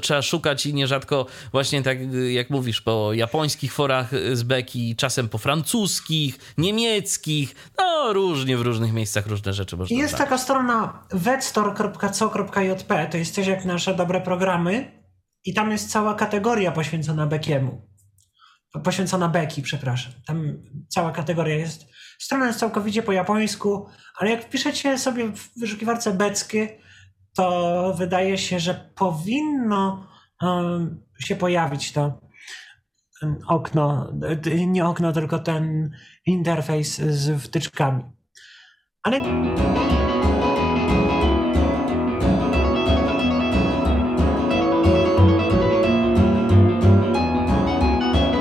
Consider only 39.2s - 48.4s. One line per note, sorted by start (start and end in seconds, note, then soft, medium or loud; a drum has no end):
39.24 39.39 E1 medium
39.24 39.87 E2 medium
39.24 39.42 E2 medium
39.24 39.42 B2 medium
39.43 39.54 G#1 medium
39.43 39.55 E2 medium
39.43 39.56 B2 medium
39.56 39.72 B1 medium
39.56 39.75 E2 medium
39.56 39.75 C#3 medium
39.56 39.75 E3 medium
39.56 39.76 G#3 medium
39.56 39.76 B3 medium
39.56 39.75 E4 medium
39.75 39.88 E2 medium
39.75 39.89 C#3 medium
39.75 39.90 B3 soft
39.75 39.88 E4 medium
39.75 39.89 E4 medium
39.75 39.88 C#5 medium
39.75 muted upright bass stroke medium
39.89 40.05 C#2 medium
39.89 40.07 E2 medium
39.89 40.53 B2 medium
39.89 40.08 B2 medium
39.89 40.07 E4 medium
39.89 40.07 C#5 medium
40.08 40.22 E2 medium
40.08 40.22 B2 medium
40.08 40.21 E4 medium
40.08 40.22 C#5 medium
40.08 muted upright bass stroke medium
40.22 40.38 D2 medium
40.22 40.40 E2 medium
40.22 40.40 C#3 loud
40.22 40.41 E3 medium
40.22 40.42 G#3 medium
40.22 40.42 B3 loud
40.22 40.40 E4 loud
40.22 40.40 G#4 medium
40.22 40.41 B4 medium
40.41 40.54 E2 medium
40.41 40.55 C#3 medium
40.41 40.56 B3 soft
40.41 40.55 E4 medium
40.41 40.54 G#4 medium
40.41 40.55 B4 medium
40.41 muted upright bass stroke medium
40.56 40.70 E1 loud
40.56 40.73 E2 medium
40.56 41.19 E2 medium
40.56 40.74 B2 loud
40.56 40.74 G#4 medium
40.56 40.75 B4 medium
40.75 40.85 G#1 medium
40.75 40.88 E2 medium
40.75 40.88 B2 medium
40.75 40.87 E4 medium
40.75 40.88 G#4 medium
40.88 41.03 B1 medium
40.88 41.06 E2 medium
40.88 41.07 C#3 medium
40.88 41.07 E3 medium
40.88 41.07 G#3 medium
40.88 41.08 B3 medium
40.88 41.06 E4 medium
40.88 41.07 E4 loud
40.88 41.08 G#4 medium
41.08 41.21 E2 medium
41.08 41.21 C#3 medium
41.08 41.22 B3 soft
41.08 41.21 E4 medium
41.08 41.22 G#4 medium
41.08 muted upright bass stroke medium
41.21 41.36 C#2 loud
41.21 41.39 E2 medium
41.21 41.85 B2 medium
41.21 41.39 B2 medium
41.21 42.18 E4 medium
41.41 41.53 E2 medium
41.41 41.54 B2 medium
41.41 muted upright bass stroke medium
41.53 41.69 D2 medium
41.53 41.72 E2 medium
41.53 41.72 C#3 loud
41.53 41.73 E3 medium
41.53 41.73 G#3 medium
41.53 41.74 B3 loud
41.53 41.72 E4 loud
41.74 41.86 E2 medium
41.74 41.87 C#3 medium
41.74 41.88 B3 soft
41.74 41.87 E4 medium
41.74 muted upright bass stroke medium
41.88 42.02 E1 loud
41.88 42.05 E2 medium
41.88 42.51 E2 medium
41.88 42.05 B2 loud
42.07 42.17 G#1 medium
42.07 42.19 E2 medium
42.07 42.20 B2 medium
42.20 42.36 B1 medium
42.20 42.38 E2 medium
42.20 42.39 C#3 medium
42.20 42.39 E3 medium
42.20 42.40 G#3 medium
42.20 42.40 B3 medium
42.20 42.38 E4 medium
42.40 42.52 E2 medium
42.40 42.52 C#3 medium
42.40 42.54 B3 medium
42.40 42.53 E4 medium
42.40 muted upright bass stroke medium
42.53 42.69 C#2 medium
42.53 42.71 E2 medium
42.53 43.16 B2 medium
42.53 42.71 B2 medium
42.53 42.64 E5 medium
42.64 42.75 C#5 medium
42.73 42.85 E2 medium
42.73 42.85 B2 medium
42.73 42.85 E5 medium
42.73 muted upright bass stroke medium
42.86 43.02 D2 medium
42.86 43.04 E2 medium
42.86 43.04 C#3 loud
42.86 43.05 E3 medium
42.86 43.05 G#3 medium
42.86 43.06 B3 medium
42.86 43.04 E4 medium
42.86 42.96 E5 loud
42.97 43.08 C#5 medium
43.05 43.18 E2 medium
43.05 43.18 C#3 medium
43.05 43.20 B3 medium
43.05 43.19 E4 medium
43.05 43.18 E5 medium
43.05 muted upright bass stroke medium
43.19 43.34 E1 medium
43.19 43.83 E2 medium
43.19 43.37 E2 medium
43.19 43.37 B2 loud
43.19 43.30 E5 medium
43.31 43.40 C#5 medium
43.39 43.49 G#1 medium
43.39 43.51 E2 medium
43.39 43.51 B2 medium
43.39 43.51 E5 medium
43.51 43.67 B1 medium
43.51 43.70 E2 medium
43.51 43.70 C#3 medium
43.51 43.71 E3 medium
43.51 43.71 G#3 medium
43.51 43.72 B3 medium
43.51 43.69 E4 loud
43.51 44.16 E5 medium
43.71 43.83 E2 medium
43.71 43.84 C#3 medium
43.71 43.85 B3 soft
43.71 43.84 E4 medium
43.71 muted upright bass stroke medium
43.85 44.00 C#2 medium
43.85 44.02 E2 medium
43.85 44.48 B2 medium
43.85 44.03 B2 medium
44.04 44.17 E2 medium
44.04 44.17 B2 medium
44.04 muted upright bass stroke medium
44.17 44.33 D2 medium
44.17 44.36 E2 medium
44.17 44.36 C#3 medium
44.17 44.36 E3 medium
44.17 44.37 G#3 loud
44.17 44.37 B3 medium
44.17 44.36 E4 loud
44.37 44.50 E2 medium
44.37 44.50 C#3 medium
44.37 44.51 B3 soft
44.37 44.50 E4 medium
44.37 muted upright bass stroke medium
44.51 44.66 A1 loud
44.51 45.14 A2 medium
44.51 44.69 A2 medium
44.51 44.69 E3 medium
44.51 44.61 E5 loud
44.62 44.72 C#5 medium
44.71 44.81 C#2 medium
44.71 44.83 A2 medium
44.71 44.83 E3 medium
44.71 44.83 B4 medium
44.84 44.99 E2 medium
44.84 45.02 A2 medium
44.84 45.03 E3 medium
44.84 45.02 F#3 loud
44.84 45.03 A3 medium
44.84 45.03 C#4 loud
44.84 45.02 E4 loud
44.84 44.95 C#5 medium
44.95 45.05 E5 medium
45.03 45.16 A2 medium
45.03 45.16 F#3 medium
45.03 45.17 C#4 medium
45.03 45.16 E4 medium
45.03 45.17 C#5 medium
45.03 muted upright bass stroke medium
45.17 45.32 F#2 medium
45.17 45.49 G#2 medium
45.17 45.35 A2 medium
45.17 45.35 E3 medium
45.17 45.28 B4 medium
45.28 45.39 C#5 medium
45.37 45.49 A2 medium
45.37 45.49 E3 medium
45.37 45.50 E5 medium
45.37 muted upright bass stroke medium
45.50 45.65 A1 medium
45.50 45.82 A2 medium
45.50 45.68 A2 medium
45.50 45.68 F#3 medium
45.50 45.61 C#5 medium
45.61 45.72 B4 medium
45.70 45.82 A2 medium
45.70 45.82 F#3 medium
45.70 45.83 C#5 medium
45.70 muted upright bass stroke medium
45.83 45.98 A#1 medium
45.83 46.46 A#2 medium
45.83 46.01 A#2 medium
45.83 46.01 F3 medium
45.83 46.47 E5 loud
46.03 46.13 C#2 medium
46.03 46.15 A#2 medium
46.03 46.15 F3 medium
46.15 46.31 E2 medium
46.15 46.34 A#2 medium
46.15 46.34 E3 medium
46.15 46.35 G3 medium
46.15 46.34 G3 medium
46.15 46.35 C#4 medium
46.15 46.33 E4 loud
46.34 46.47 A#2 medium
46.34 46.48 G3 medium
46.34 46.49 C#4 soft
46.34 46.48 E4 medium
46.34 muted upright bass stroke medium
46.49 46.64 G2 medium
46.49 46.66 A#2 medium
46.49 46.80 E3 medium
46.49 46.67 F3 medium
46.69 46.81 A#2 medium
46.69 46.81 F3 medium
46.69 muted upright bass stroke medium
46.81 46.97 G2 medium
46.81 46.99 A#2 medium
46.81 47.13 E3 medium
46.81 47.13 G3 medium
46.81 47.00 G3 medium
46.81 47.14 C#4 medium
46.81 47.14 E4 loud
47.02 47.14 A#2 medium
47.02 47.14 G3 medium
47.02 muted upright bass stroke medium
47.14 47.30 E1 medium
47.14 47.78 E2 medium
47.14 47.32 E2 medium
47.14 47.33 B2 medium
47.14 47.65 G#5 loud
47.34 47.44 G#1 medium
47.34 47.46 E2 medium
47.34 47.47 B2 medium
47.47 47.62 B1 medium
47.47 47.65 E2 medium
47.47 47.66 C#3 medium
47.47 47.66 E3 medium
47.47 47.66 G#3 medium
47.47 47.67 B3 loud
47.47 47.65 E4 loud
47.66 47.79 E2 medium
47.66 47.80 C#3 medium
47.66 47.81 B3 soft
47.66 47.80 E4 medium
47.66 47.80 F#5 medium
47.66 muted upright bass stroke medium
47.81 47.95 C#2 medium
47.81 47.98 E2 medium
47.81 48.40 B2 medium
47.81 47.99 B2 loud
47.81 48.00 G#5 medium
47.99 48.12 E2 medium
47.99 48.13 B2 medium
47.99 48.13 F#5 medium
47.99 muted upright bass stroke medium
48.13 48.28 D2 loud
48.13 48.31 E2 medium
48.13 48.31 C#3 loud
48.13 48.32 E3 medium
48.13 48.32 G#3 medium
48.13 48.33 B3 medium
48.13 48.32 E4 medium
48.13 48.32 E5 medium
48.33 48.40 E2 medium
48.33 48.40 C#3 medium
48.33 48.40 B3 soft
48.33 48.40 E4 medium
48.33 48.40 B4 medium
48.33 muted upright bass stroke medium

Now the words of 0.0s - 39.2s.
trzeba szukać i nierzadko właśnie tak jak mówisz, po japońskich forach z beki, czasem po francuskich, niemieckich, no różnie w różnych miejscach różne rzeczy można Jest znaleźć. taka strona vetstore.co.jp, to jest też jak nasze dobre programy i tam jest cała kategoria poświęcona Bekiemu. Poświęcona Beki, przepraszam. Tam cała kategoria jest. Strona jest całkowicie po japońsku, ale jak wpiszecie sobie w wyszukiwarce beckie, to wydaje się, że powinno się pojawić to okno, nie okno, tylko ten interfejs z wtyczkami. Ale